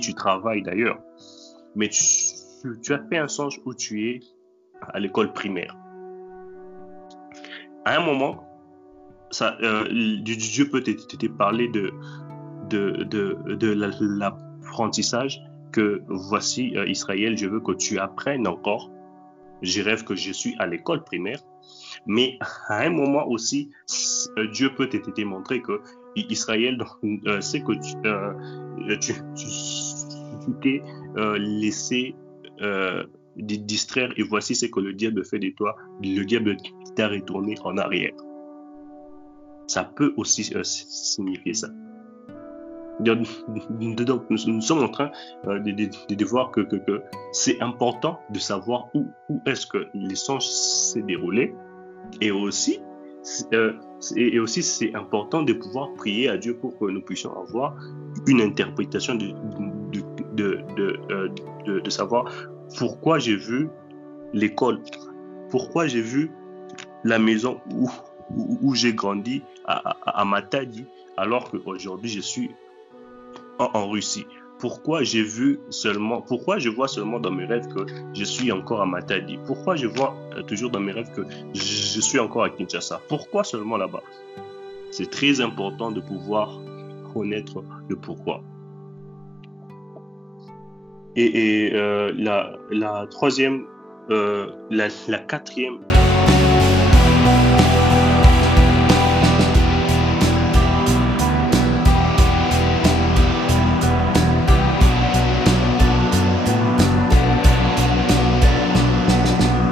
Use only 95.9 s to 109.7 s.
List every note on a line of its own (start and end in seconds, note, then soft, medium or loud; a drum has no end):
95.90 96.60 F#2 medium
95.90 96.60 C#3 medium
95.90 96.26 F#3 loud
95.90 96.24 F#3 medium
95.90 96.25 A3 medium
95.90 96.27 A3 loud
95.90 96.28 C#4 loud
95.90 96.59 C#4 medium
95.90 96.28 F#4 loud
95.90 96.90 A4 medium
95.90 96.90 C#5 medium
95.90 96.90 F#5 medium
95.90 96.90 C#6 medium
95.94 96.23 F#1 medium
95.94 96.26 F#3 medium
95.94 96.25 A3 medium
95.94 96.26 C#4 medium
95.94 96.26 F#4 medium
95.94 kick medium
95.94 open hi-hat medium
96.26 96.56 C#2 medium
96.26 96.58 F#3 medium
96.26 96.59 A3 medium
96.26 96.59 C#4 medium
96.26 96.60 F#4 loud
96.26 snare loud
96.26 open hi-hat medium
96.60 96.88 F#1 loud
96.60 96.91 F#3 medium
96.60 96.91 A3 loud
96.60 96.91 C#4 loud
96.60 96.92 F#4 loud
96.60 open hi-hat medium
96.93 97.21 E1 medium
96.93 97.92 E2 medium
96.93 97.92 B2 loud
96.93 97.24 E3 loud
96.93 97.58 G3 loud
96.93 97.24 B3 loud
96.93 97.25 E4 medium
96.93 97.25 G4 loud
96.93 99.54 B4 medium
96.93 99.53 E5 medium
96.93 99.53 G5 medium
96.93 99.53 D6 medium
96.93 kick loud
96.93 open hi-hat loud
97.25 97.54 B1 medium
97.25 97.56 E3 medium
97.25 97.57 B3 medium
97.25 97.58 E4 medium
97.25 97.58 G4 loud
97.25 open hi-hat medium
97.57 97.86 E1 loud
97.57 97.89 E3 medium
97.57 97.91 G3 medium
97.57 97.89 B3 medium
97.57 98.22 D4 medium
97.57 97.90 E4 medium
97.57 97.91 G4 medium
97.57 snare loud
97.57 open hi-hat medium
97.90 98.20 E1 medium
97.90 98.22 E3 medium
97.90 98.23 G3 medium
97.90 98.23 B3 medium
97.90 98.23 E4 medium
97.90 98.23 G4 medium
97.90 open hi-hat medium
98.23 98.53 E1 loud
98.23 99.22 E2 loud
98.23 99.22 B2 medium
98.23 98.55 E3 medium
98.23 98.89 G3 loud
98.23 98.55 B3 loud
98.23 99.22 D4 medium
98.23 98.56 E4 loud
98.23 98.56 G4 loud
98.23 kick loud
98.23 open hi-hat medium
98.42 snare soft
98.56 98.86 E1 loud
98.56 98.88 E3 medium
98.56 98.88 G3 medium
98.56 98.88 B3 medium
98.56 98.88 E4 medium
98.56 98.89 G4 medium
98.56 kick medium
98.56 open hi-hat medium
98.60 98.86 E3 medium
98.89 99.18 E1 medium
98.89 99.20 E3 medium
98.89 99.54 G3 medium
98.89 99.21 B3 medium
98.89 99.21 E4 loud
98.89 99.22 G4 medium
98.89 snare loud
98.89 open hi-hat medium
99.21 99.50 E1 loud
99.21 99.53 E3 medium
99.21 99.53 B3 medium
99.21 99.56 D4 medium
99.21 99.53 E4 loud
99.21 99.54 G4 medium
99.21 snare medium
99.39 snare loud
99.54 99.78 E1 medium
99.54 100.55 E2 medium
99.54 100.52 B2 medium
99.54 99.87 E3 medium
99.54 99.88 G3 medium
99.54 99.88 B3 medium
99.54 99.89 E4 medium
99.54 100.53 G4 medium
99.54 kick loud
99.54 closed hi-hat medium
99.87 100.12 E1 medium
99.87 100.20 E3 medium
99.87 100.21 G3 medium
99.87 100.22 B3 medium
99.87 100.22 E4 medium
99.87 closed hi-hat medium
100.21 100.45 E1 medium
100.21 100.52 E3 medium
100.21 100.53 G3 medium
100.21 100.53 B3 medium
100.21 100.54 E4 loud
100.21 snare loud
100.21 closed hi-hat medium
100.53 100.77 E1 medium
100.53 102.16 E2 medium
100.53 102.16 B2 medium
100.53 100.85 E3 medium
100.53 100.86 G3 medium
100.53 100.87 B3 medium
100.53 100.88 E4 medium
100.53 102.16 G4 medium
100.53 101.86 G4 medium
100.53 kick medium
100.53 closed hi-hat medium
100.86 101.10 B1 medium
100.86 101.18 E3 medium
100.86 101.18 G3 medium
100.86 101.19 B3 loud
100.86 101.19 E4 medium
100.86 closed hi-hat medium
101.19 101.43 D2 medium
101.19 101.51 E3 medium
101.19 101.52 G3 medium
101.19 101.53 B3 medium
101.19 101.53 E4 medium
101.19 closed hi-hat medium
101.52 101.76 B1 medium
101.52 101.84 E3 medium
101.52 101.84 G3 medium
101.52 101.86 B3 medium
101.52 101.85 E4 medium
101.52 snare loud
101.52 closed hi-hat medium
101.85 102.09 E1 medium
101.85 102.18 B2 medium
101.85 102.16 E3 medium
101.85 102.17 G3 medium
101.85 102.18 B3 medium
101.85 102.18 E4 medium
101.85 102.17 G4 medium
101.85 103.16 G4 medium
101.85 kick medium
101.85 snare soft
101.85 closed hi-hat medium
101.89 102.17 E2 medium
102.17 102.42 E1 medium
102.17 103.14 E2 medium
102.17 103.14 B2 medium
102.17 102.48 E3 medium
102.17 102.49 G3 medium
102.17 102.51 B3 loud
102.17 102.50 E4 loud
102.17 103.14 G4 loud
102.17 kick loud
102.17 closed hi-hat loud
102.50 102.74 E1 medium
102.50 102.81 E3 medium
102.50 102.82 G3 medium
102.50 102.83 B3 medium
102.50 102.82 E4 medium
102.50 closed hi-hat medium
102.82 103.30 E1 medium
102.82 103.14 E3 medium
102.82 103.14 G3 medium
102.82 103.16 B3 medium
102.82 103.16 E4 medium
102.82 snare loud
102.82 closed hi-hat loud
103.15 104.80 E2 medium
103.15 104.79 B2 medium
103.15 103.47 E3 medium
103.15 103.47 G3 medium
103.15 103.49 B3 medium
103.15 103.48 E4 medium
103.15 104.79 G4 medium
103.15 104.46 G4 medium
103.15 kick medium
103.15 closed hi-hat medium
103.48 103.72 E1 medium
103.48 103.80 E3 medium
103.48 103.80 G3 loud
103.48 103.82 B3 medium
103.48 103.81 E4 loud
103.48 closed hi-hat medium
103.81 104.06 E1 medium
103.81 104.12 E3 medium
103.81 104.12 G3 medium
103.81 104.14 B3 medium
103.81 104.14 E4 medium
103.81 closed hi-hat medium
104.13 104.39 E1 medium
104.13 104.46 E3 medium
104.13 104.47 G3 medium
104.13 104.49 B3 medium
104.13 104.48 E4 medium
104.13 snare loud
104.13 closed hi-hat medium
104.47 104.72 C2 medium
104.47 104.78 B2 medium
104.47 104.79 E3 medium
104.47 104.79 G3 medium
104.47 104.80 B3 medium
104.47 104.80 E4 medium
104.47 104.81 G4 medium
104.47 104.79 G4 medium
104.47 kick medium
104.47 closed hi-hat medium
104.52 104.81 E2 medium
104.79 105.04 B1 medium
104.79 105.11 B2 medium
104.79 105.13 F#3 medium
104.79 105.13 B3 medium
104.79 105.13 D4 loud
104.79 105.78 F#4 loud
104.79 kick loud
104.79 closed hi-hat medium
105.12 105.37 B1 medium
105.12 105.45 B2 medium
105.12 105.46 F#3 medium
105.12 105.47 B3 medium
105.12 105.47 D4 medium
105.12 closed hi-hat medium
105.46 105.69 B1 medium
105.46 105.77 B2 medium
105.46 105.78 F#3 medium
105.46 105.78 B3 medium
105.46 105.79 D4 medium
105.46 snare loud
105.46 closed hi-hat medium
105.78 106.03 B1 medium
105.78 106.11 B2 medium
105.78 106.12 F#3 medium
105.78 106.13 B3 medium
105.78 106.12 D4 medium
105.78 107.45 F#4 medium
105.78 107.09 A4 medium
105.78 kick medium
105.78 closed hi-hat medium
106.12 106.36 F#2 medium
106.12 106.44 B2 medium
106.12 106.46 F#3 medium
106.12 106.46 B3 loud
106.12 106.46 D4 medium
106.12 closed hi-hat medium
106.46 106.69 A2 medium
106.46 106.77 B2 medium
106.46 106.79 F#3 medium
106.46 106.80 B3 medium
106.46 106.79 D4 medium
106.46 closed hi-hat medium
106.79 107.01 F#1 medium
106.79 107.11 B2 medium
106.79 107.12 F#3 medium
106.79 107.12 B3 medium
106.79 107.13 D4 medium
106.79 snare loud
106.79 closed hi-hat medium
107.10 107.35 B1 medium
107.10 107.42 B2 medium
107.10 107.43 F#3 medium
107.10 107.44 B3 medium
107.10 107.44 D4 medium
107.10 107.48 F#4 medium
107.10 108.42 A4 medium
107.10 kick medium
107.10 closed hi-hat medium
107.43 107.67 B1 medium
107.43 107.76 B2 loud
107.43 107.76 F#3 medium
107.43 107.77 B3 medium
107.43 107.78 D4 loud
107.43 108.40 F#4 loud
107.43 kick loud
107.43 closed hi-hat loud
107.77 108.00 B1 medium
107.77 108.08 B2 medium
107.77 108.09 F#3 medium
107.77 108.09 B3 medium
107.77 108.10 D4 medium
107.77 closed hi-hat medium
108.09 108.56 B1 medium
108.09 108.41 B2 medium
108.09 108.42 F#3 medium
108.09 108.42 B3 medium
108.09 108.43 D4 medium
108.09 snare loud
108.09 closed hi-hat medium
108.41 108.73 B2 medium
108.41 108.74 F#3 medium
108.41 108.75 B3 medium
108.41 108.75 D4 medium
108.41 109.71 F#4 medium
108.41 109.71 A4 medium
108.41 kick medium
108.41 closed hi-hat medium
108.74 108.98 B1 medium
108.74 109.07 B2 medium
108.74 109.07 F#3 medium
108.74 109.08 B3 loud
108.74 109.08 D4 loud
108.74 snare medium
109.08 109.31 B1 medium
109.08 109.38 B2 medium
109.08 109.39 F#3 medium
109.08 109.40 B3 medium
109.08 109.40 D4 medium
109.08 snare medium
109.25 snare medium
109.39 109.64 B1 medium
109.39 109.71 B2 medium
109.39 109.71 F#3 medium
109.39 109.71 B3 medium
109.39 109.71 D4 medium
109.39 snare medium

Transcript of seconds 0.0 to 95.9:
tu travailles d'ailleurs, mais tu, as fait un songe où tu es à l'école primaire. À un moment, euh, Dieu peut te parler de l'apprentissage que voici euh, Israël, je veux que tu apprennes encore. Je rêve que je suis à l'école primaire, mais à un moment aussi, euh, Dieu peut te montrer que Israël, euh, c'est que tu euh, t'es laissé distraire et voici ce que le diable fait de toi. Le diable t'a retourné en arrière ça peut aussi signifier ça. Donc, nous, sommes en train euh, de, de, de, voir que, que, c'est important de savoir où, où est-ce que l'échange s'est déroulé. Et aussi, euh, et aussi c'est important de pouvoir prier à Dieu pour que nous puissions avoir une interprétation de, de, de, de savoir pourquoi j'ai vu l'école, pourquoi j'ai vu la maison où, où, j'ai grandi à, à, Matadi, alors qu'aujourd'hui je suis en, Russie. Pourquoi j'ai vu seulement, pourquoi je vois seulement dans mes rêves que je suis encore à Matadi? Pourquoi je vois euh, toujours dans mes rêves que je, suis encore à Kinshasa? Pourquoi seulement là-bas? C'est très important de pouvoir connaître le pourquoi. Et, euh, la, troisième, euh, la, quatrième